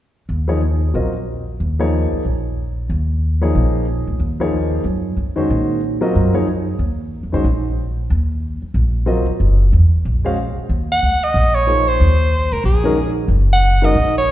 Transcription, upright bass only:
0.29 0.90 D#2 medium
0.94 1.56 A#1 medium
1.60 2.09 D#2 medium
2.12 muted upright bass stroke soft
2.25 2.86 A#1 medium
2.89 3.51 D#2 medium
3.55 4.04 A#1 medium
4.07 4.19 D2 medium
4.19 4.81 D#2 medium
4.84 5.15 F#2 medium
5.17 5.47 F2 medium
5.50 6.12 A#2 medium
6.15 6.77 F#2 medium
6.79 7.20 D#2 medium
7.23 7.33 F2 medium
7.33 7.44 C#2 medium
7.44 8.06 A#1 medium
8.10 8.59 D#2 medium
8.62 muted upright bass stroke soft
8.74 9.23 A#1 medium
9.27 muted upright bass stroke soft
9.40 9.70 F#1 medium
9.73 10.03 E2 medium
10.05 10.54 A#1 medium
10.57 muted upright bass stroke soft
10.69 11.00 D#2 medium
11.02 11.33 D2 medium
11.34 11.96 A#1 medium
12.00 12.49 D#2 medium
12.52 12.63 C#2 medium
12.64 13.26 A#1 medium
13.28 13.91 F#1 medium
13.95 14.31 A#1 medium

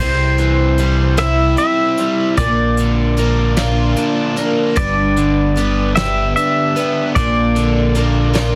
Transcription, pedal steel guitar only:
0.00 1.18 C5 medium
1.19 1.57 E5 loud
1.58 2.34 E5 medium
2.38 4.33 D5 medium
4.77 5.95 D5 medium
5.96 6.35 E5 loud
6.36 7.15 E5 loud
7.15 8.55 D5 medium

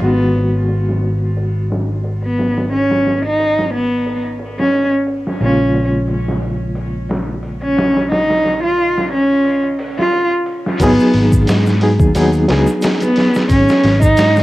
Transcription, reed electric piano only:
0.01 5.37 D#3 medium
0.01 5.37 G#3 medium
0.01 5.38 B3 medium
0.01 5.38 F#4 medium
5.41 10.77 C#3 medium
5.41 10.77 G#3 medium
5.41 10.78 A#3 medium
5.41 10.78 F4 medium
10.80 11.75 F#3 loud
10.80 11.76 B3 medium
10.80 11.76 D#4 medium
10.80 11.77 G#4 loud
11.82 12.12 F#3 medium
11.82 12.12 B3 medium
11.82 12.12 D#4 medium
11.82 12.12 G#4 medium
12.15 12.45 F#3 medium
12.15 12.45 B3 medium
12.15 12.46 D#4 medium
12.15 12.46 G#4 medium
12.48 14.42 F#3 medium
12.48 14.42 B3 medium
12.48 14.42 D#4 medium
12.48 14.42 G#4 medium

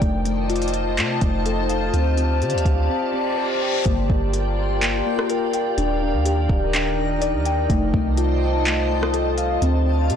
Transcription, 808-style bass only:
0.02 0.99 F1 loud
0.98 1.21 C3 loud
1.22 1.91 F1 loud
1.94 2.43 D2 loud
2.42 2.55 D3 loud
2.54 2.65 D2 loud
2.65 2.89 D2 loud
3.86 4.09 G1 loud
4.10 5.02 G1 loud
5.78 6.15 D#1 loud
6.14 6.48 D#2 loud
6.49 7.35 D#1 loud
7.34 7.68 D#2 loud
7.70 7.93 F1 loud
7.94 9.58 C2 loud
9.62 10.11 D2 loud
10.10 10.16 D3 loud

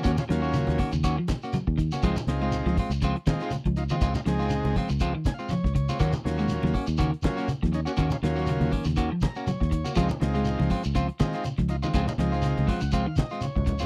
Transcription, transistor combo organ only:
0.05 0.12 C#4 medium
0.05 0.12 F#4 medium
0.19 0.24 C#4 medium
0.19 0.25 F4 medium
0.30 0.79 F#3 medium
0.30 0.79 A#3 medium
0.30 0.79 C#4 medium
0.30 0.79 F4 loud
2.03 2.17 G#3 medium
2.03 2.17 C4 medium
2.03 2.17 D#4 medium
2.03 2.17 F4 loud
2.28 2.77 G#3 medium
2.28 2.77 C4 medium
2.28 2.77 D#4 medium
2.28 2.77 F4 medium
3.28 3.52 G#3 medium
3.28 3.52 C4 medium
3.28 3.52 D#4 medium
3.28 3.52 F4 loud
3.77 3.83 D#4 medium
3.77 3.84 F4 medium
3.91 3.96 D#4 medium
3.91 3.96 F4 medium
4.02 4.08 D#4 medium
4.02 4.09 G#4 medium
4.15 4.21 D#4 medium
4.15 4.21 F4 medium
4.27 4.76 G#3 medium
4.27 4.76 C4 medium
4.27 4.76 D#4 medium
4.27 4.76 G#4 loud
5.26 5.33 G#5 medium
5.34 5.49 F5 medium
5.51 5.73 C#5 medium
5.75 5.98 C#5 medium
6.01 6.14 F#3 medium
6.01 6.14 A#3 medium
6.01 6.14 C#4 medium
6.01 6.14 F4 loud
6.25 6.74 F#3 medium
6.25 6.74 A#3 medium
6.25 6.74 C#4 medium
6.25 6.74 F4 medium
7.25 7.49 F#3 medium
7.25 7.49 A#3 medium
7.25 7.49 C#4 medium
7.25 7.49 F4 medium
7.74 7.80 C#4 medium
7.74 7.81 D#4 medium
7.87 7.92 C#4 medium
7.87 7.93 F#4 medium
7.99 8.05 C#4 medium
7.99 8.06 F4 medium
8.12 8.17 C#4 medium
8.12 8.18 F4 loud
8.23 8.72 F#3 medium
8.23 8.72 A#3 medium
8.23 8.72 C#4 medium
8.23 8.72 F4 loud
9.22 9.45 A#5 medium
9.47 9.93 C#5 medium
9.97 10.10 G#3 medium
9.97 10.10 C4 medium
9.97 10.10 D#4 medium
9.97 10.10 F4 loud
10.21 10.70 G#3 medium
10.21 10.70 C4 medium
10.21 10.70 D#4 medium
10.21 10.70 F4 medium
11.20 11.44 G#3 medium
11.20 11.44 C4 medium
11.20 11.44 D#4 medium
11.20 11.45 F4 medium
11.69 11.76 D#4 medium
11.69 11.77 F4 medium
11.83 11.89 D#4 medium
11.83 11.89 F4 medium
11.95 12.01 D#4 medium
11.95 12.01 G#4 medium
12.07 12.13 D#4 medium
12.07 12.13 F4 medium
12.19 12.68 G#3 medium
12.19 12.68 C4 medium
12.19 12.68 D#4 medium
12.19 12.68 F4 medium
12.68 12.91 F#5 medium
12.94 13.16 F5 medium
13.18 13.41 D#5 medium
13.42 13.86 C#5 medium

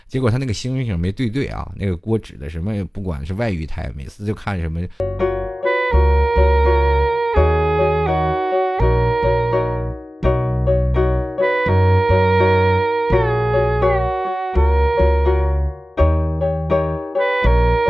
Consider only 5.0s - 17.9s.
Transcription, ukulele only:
5.00 5.18 F4 soft
5.00 5.19 F#4 soft
5.00 5.19 C#5 medium
5.19 5.63 F4 medium
5.19 5.63 F#4 medium
5.19 5.63 A#4 medium
5.19 5.61 C#5 medium
5.63 5.92 F4 soft
5.63 5.92 F#4 soft
5.63 5.92 C#5 soft
5.91 6.36 F4 medium
5.91 6.37 F#4 medium
5.91 6.35 A#4 soft
5.91 6.36 C#5 medium
6.37 6.64 F4 soft
6.37 6.63 F#4 soft
6.37 6.65 C#5 soft
6.64 7.36 F4 medium
6.64 7.36 F#4 medium
6.64 7.35 A#4 medium
6.64 7.36 C#5 medium
7.36 7.79 D#4 medium
7.36 7.78 F#4 medium
7.36 7.79 A#4 medium
7.36 7.77 C#5 medium
7.78 8.07 D#4 soft
7.78 8.07 F#4 soft
7.78 8.07 C#5 soft
8.07 8.52 D#4 medium
8.07 8.52 F#4 medium
8.07 8.51 A#4 medium
8.07 8.50 C#5 medium
8.52 8.80 D#4 soft
8.52 8.81 F#4 soft
8.52 8.80 C#5 soft
8.81 9.24 D#4 medium
8.81 9.24 F#4 medium
8.81 9.24 A#4 medium
8.81 9.23 C#5 medium
9.24 9.51 D#4 soft
9.24 9.51 F#4 soft
9.24 9.51 C#5 soft
9.51 10.24 D#4 medium
9.51 10.24 F#4 medium
9.51 10.23 A#4 medium
9.51 10.25 C#5 medium
10.24 10.67 D#4 medium
10.24 10.66 F#4 medium
10.24 10.67 A#4 medium
10.24 10.66 C#5 medium
10.67 10.95 D#4 soft
10.67 10.95 F#4 soft
10.67 10.95 C#5 medium
10.94 11.39 D#4 medium
10.94 11.38 F#4 medium
10.94 11.38 A#4 medium
10.94 11.37 C#5 medium
11.38 11.67 D#4 soft
11.38 11.66 F#4 soft
11.38 11.67 C#5 soft
11.66 12.11 D#4 medium
11.66 12.10 F#4 medium
11.66 12.10 A#4 soft
11.66 12.09 C#5 medium
12.10 12.39 D#4 soft
12.10 12.38 F#4 soft
12.10 12.39 C#5 soft
12.39 13.12 D#4 medium
12.39 13.12 F#4 medium
12.39 13.11 A#4 medium
12.39 13.12 C#5 medium
13.12 13.55 F4 medium
13.12 13.54 F#4 medium
13.12 13.55 A#4 medium
13.12 13.52 C#5 medium
13.53 13.82 F4 soft
13.53 13.81 F#4 soft
13.53 13.81 C#5 soft
13.81 14.25 F#4 medium
13.81 14.26 A#4 medium
13.81 14.23 C#5 medium
14.25 14.53 F#4 soft
14.25 14.53 C#5 soft
14.54 14.98 F4 medium
14.54 14.97 F#4 medium
14.54 14.98 A#4 soft
14.54 14.96 C#5 soft
14.97 15.25 F4 soft
14.97 15.24 F#4 soft
14.97 15.25 C#5 soft
15.25 15.97 F4 medium
15.25 15.97 F#4 medium
15.25 15.97 A#4 medium
15.25 15.98 C#5 medium
15.97 16.41 D#4 medium
15.97 16.40 G4 medium
15.97 16.42 A#4 medium
15.97 16.40 C#5 medium
16.41 16.69 D#4 soft
16.41 16.69 G4 soft
16.41 16.70 C#5 soft
16.70 17.14 D#4 medium
16.70 17.14 G4 medium
16.70 17.14 A#4 medium
16.70 17.14 C#5 medium
17.15 17.42 D#4 soft
17.15 17.43 G4 soft
17.15 17.43 C#5 soft
17.42 17.87 D#4 soft
17.42 17.86 G4 soft
17.42 17.86 A#4 soft
17.42 17.84 C#5 medium
17.86 17.90 C#5 soft

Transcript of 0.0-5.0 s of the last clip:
结果他那个星星没对对啊，那个锅指的什么？不管是外语台，每次就看什么